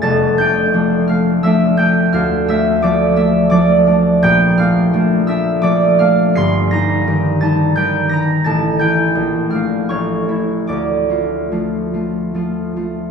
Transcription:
X:1
M:3/4
L:1/8
Q:1/4=85
K:Dm
V:1 name="Harp"
[daa'] [gg']2 [ff'] [ee'] [gg'] | [ff'] [ee'] [dd'] [ee'] [dd']2 | [gg'] [ff']2 [ee'] [dd'] [ff'] | [c'c''] [bb']2 [aa'] [gg'] [bb'] |
[aa'] [gg']2 [ff'] [^c^c']2 | [dd']6 |]
V:2 name="Harp"
[F,,,F,,A,] [A,D] [F,A,D] [A,D] [F,A,D] [A,D] | D,, [A,D] [F,A,D] [A,D] [F,A,D] [A,D] | [B,,,B,,] [A,D] [F,A,D] [A,D] [F,A,D] [A,D] | [G,,,G,,] [G,_E] [_E,G,E] [G,E] [E,G,E] [G,E] |
A,,, [E,E] B,,, [A,D] A,,, [A,E] | D,, [A,F] [F,A,F] [A,F] [F,A,F] [A,F] |]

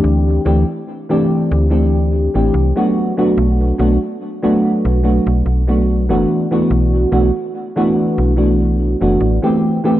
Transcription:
X:1
M:4/4
L:1/16
Q:"Swing 16ths" 1/4=72
K:Em
V:1 name="FM electric piano"
[E,A,CDG]2 [E,A,CDG] z2 [E,A,CDG]3 [E,A,CDG]3 [E,A,CDG]2 [F,A,B,DF]2 [F,A,B,DF]- | [F,A,B,DF]2 [F,A,B,DF] z2 [F,A,B,DF]3 [F,A,B,DF]3 [F,A,B,DF]2 [E,A,B,DF]2 [E,A,B,DF]- | [E,A,B,DF]2 [E,A,B,DF] z2 [E,A,B,DF]3 [E,A,B,DF]3 [E,A,B,DF]2 [E,A,B,CG]2 [E,A,B,CG] |]
V:2 name="FM bass" clef=bass
D,,2 D,, z4 D,,4 A,,, C,, z3 | B,,,2 B,,, z4 B,,,2 B,,, B,,,3 F,,, z2 | B,,,2 B,,, z4 B,,,4 F,,, A,,, z3 |]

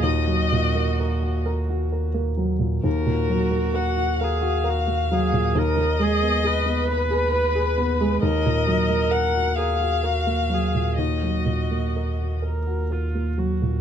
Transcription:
X:1
M:6/8
L:1/16
Q:3/8=44
K:Ebm
V:1 name="Violin"
e6 z6 | B4 g2 f6 | e6 c6 | e4 g2 f6 |
e6 z6 |]
V:2 name="Viola"
G8- G z3 | G6 A2 G2 A2 | B2 A2 c8 | B6 A2 G2 A2 |
G6 B2 F2 G2 |]
V:3 name="Grand piano"
[E,,B,,] G, B,, B, B G B G B B, G, B,, | E,, B,, G, B, B G B G B B, G, B,, | E,, E, A, C A C c A c A C A, | E,, B,, G, B, B G B G B B, G, B,, |
E,, G, B,, B, B G B G B B, G, B,, |]
V:4 name="Sub bass" clef=bass
E,,12 | E,,12- | E,,12 | E,,12- |
E,,12 |]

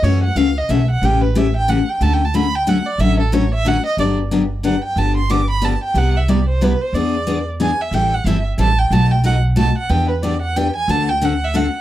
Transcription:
X:1
M:3/4
L:1/16
Q:"Swing" 1/4=182
K:D
V:1 name="Violin"
c2 f2 =f2 _e2 =e2 ^f2 | g2 B2 e2 g2 f2 g2 | (3a2 g2 a2 b2 g2 f2 d2 | e2 A2 c2 e2 f2 _e2 |
[K:G] d2 z6 f2 g2 | a2 c'2 d'2 b2 a2 g2 | f2 e2 d2 c2 B2 c2 | d6 z2 ^g2 e2 |
g2 f2 e2 z2 a2 g2 | a2 g2 f2 z2 a2 f2 | g2 B2 d2 f2 g2 _a2 | a2 g2 f2 e2 f3 z |]
V:2 name="Steel-string acoustic guitar"
[C,E,A,CF]2 z2 [C,E,A,CF]2 z2 [C,E,A,CF]2 z2 | [C,E,A,CG]2 z2 [C,E,A,CG]2 z2 [C,E,A,CG]2 z2 | [D,F,A,CF]2 z2 [D,F,A,CF]2 z2 [D,F,A,CF]2 z2 | [D,F,A,CF]2 z2 [D,F,A,CF]2 z2 [D,F,A,CF]2 z2 |
[K:G] [D,F,B,DG]2 z2 [D,F,B,DG]2 z2 [D,F,B,DG]2 z2 | [D,=F,B,DG]2 z2 [D,F,B,DG]2 z2 [D,F,B,DG]2 z2 | [C,G,B,EG]2 z2 [C,G,B,EG]2 z2 [C,G,B,EG]2 z2 | [E,B,D^G]2 z2 [E,B,DG]2 z2 [E,B,DG]2 z2 |
[E,G,CEA]2 z2 [E,G,CEA]2 z2 [E,G,CEA]2 z2 | [B,,F,A,^DF]2 z2 [B,,F,A,DF]2 z2 [B,,F,A,DF]2 z2 | [E,B,DG]2 z2 [E,B,DG]2 z2 [E,B,DG]2 z2 | [D,A,CFA]2 z2 [D,A,CFA]2 z2 [D,A,CFA]2 z2 |]
V:3 name="Upright bass" clef=bass
F,,4 C,,4 B,,,4 | A,,,12 | D,,12 | A,,,12 |
[K:G] G,,,12 | G,,,12 | C,,12 | E,,12 |
A,,,4 G,,,4 A,,,4 | B,,,12 | E,,12 | D,,12 |]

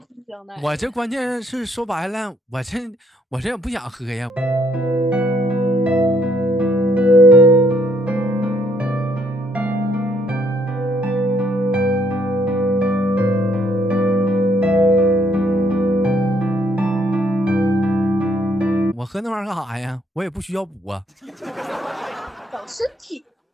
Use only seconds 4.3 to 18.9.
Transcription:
X:1
M:4/4
L:1/8
Q:1/4=82
K:Clyd
V:1 name="Harp"
[ce]2 f2 e3 B | _B2 c2 d2 =f2 | g2 a2 g3 d | c2 d2 e4 |
[K:C] g2 a2 g3 d |]
V:2 name="Harp"
[C,G,C] [B,E] [G,B,E] [B,E] G,, [B,E] [G,B,E] [B,E] | C, [_B,D] [_A,B,D] [B,D] C, [B,D] [A,B,D] [B,D] | C, [B,D] [G,B,D] [B,D] G,, [B,D] [G,B,D] [B,D] | A,, [B,D] [G,B,D] [B,D] E,, [B,D] [G,B,D] [B,D] |
[K:C] C, [DE] [G,DE] [DE] G,, [DE] [G,DE] [DE] |]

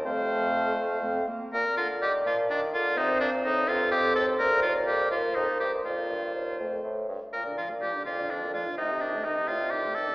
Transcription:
X:1
M:6/8
L:1/16
Q:3/8=83
K:Bb
V:1 name="Flute"
f8- f2 z2 | d12- | d6 c6- | c6 c6 |
d6 c4 z2 | d12 | e12 |]
V:2 name="Clarinet"
C6 A,2 C2 B,2 | d12 | c6 A6 | d6 c6 |
c8- c z3 | d6 d6 | e6 d6 |]
V:3 name="Oboe"
c8- c2 z2 | B2 F2 G2 F2 D2 F2 | E2 D2 E2 F2 G2 A2 | B2 F2 G2 F2 E2 G2 |
F6 z6 | B2 F2 G2 F2 D2 F2 | E2 D2 E2 F2 G2 A2 |]
V:4 name="French horn" clef=bass
A,8- A,2 z2 | B,6 B,6 | C6 C6 | B,12 |
B,6 A,4 z2 | B,, D, F, B, F, D, B,, D, F, B, F, D, | A,, C, E, A, E, C, A,, C, E, A, E, C, |]
V:5 name="Bassoon" clef=bass
F,,8- F,,2 z2 | B,,2 D,2 E,2 F,2 E,2 D,2 | C,2 B,,2 A,,2 G,,2 F,,2 E,,2 | D,,2 E,,2 F,,2 E,,2 F,,2 G,,2 |
F,,2 G,,2 E,,2 F,,2 A,,2 G,,2 | B,,6 F,,6 | C,6 C,6 |]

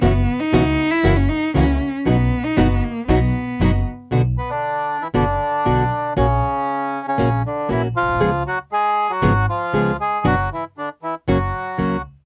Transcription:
X:1
M:4/4
L:1/16
Q:1/4=117
K:B
V:1 name="String section"
[B,EF]2 z2 [B,EF]2 z2 [A,EF]2 z2 [A,EF]2 z2 | [B,DF]2 z2 [B,DF]2 z2 [B,DF]2 z2 [B,DF]2 z2 | [K:Bm] z16 | z16 |
z16 | z16 |]
V:2 name="Cello"
B,3 D4 E2 C D2 C3 z | B,3 D B,2 A,2 B,6 z2 | [K:Bm] z16 | z16 |
z16 | z16 |]
V:3 name="Bandoneon"
z16 | z16 | [K:Bm] z2 [B,B] [D,D]4 [E,E] [D,D]8 | [C,C]6- [C,C] [C,C]3 [D,D]2 [E,E]2 [^E,^E]2- |
[^E,^E]2 [F,F]2 [^G,^G]3 [F,F]3 [E,E]4 [G,G]2 | [F,F]2 [E,E]2 [D,D]2 [E,E]2 [F,F]6 z2 |]
V:4 name="Nylon-string guitar"
[B,,E,B,CF]2 z2 [B,,E,B,CF]2 z2 [C,E,A,CF]2 z2 [C,E,A,CF]2 z2 | [B,,F,B,DF]2 z2 [B,,F,B,DF]2 z2 [B,,F,B,DF]2 z2 [B,,F,B,DF]2 z2 | [K:Bm] [B,,D,B,DF]2 z6 [B,,D,B,DF]2 z2 [B,,D,B,DF]2 z2 | [^A,CF]2 z6 [A,CF]2 z2 [A,CF]2 z2 |
[C,^E,^G,B,^G]2 z6 [C,E,G,B,G]2 z2 [C,E,G,B,G]2 z2 | [B,,F,B,DF]2 z6 [C,F,^A,CF]2 z2 [C,F,A,CF]2 z2 |]
V:5 name="Upright bass" clef=bass
F,,,3/2 z2 z/2 C,,3/2 z2 z/2 F,,,3/2 z2 z/2 C,,3/2 z2 z/2 | B,,,3/2 z2 z/2 F,,,3/2 z2 z/2 B,,,3/2 z2 z/2 F,,,3/2 z2 z/2 | [K:Bm] B,,,3/2 z6 z/2 F,,,3/2 z2 z/2 B,,,3/2 z2 z/2 | ^A,,,3/2 z6 z/2 A,,,3/2 z2 z/2 A,,,3/2 z A,,,/2 B,,,/2 =C,,/2 |
C,,3/2 z6 z/2 ^G,,,3/2 z2 z/2 C,,3/2 z2 z/2 | F,,,3/2 z6 z/2 F,,,3/2 z2 z/2 C,,3/2 z2 z/2 |]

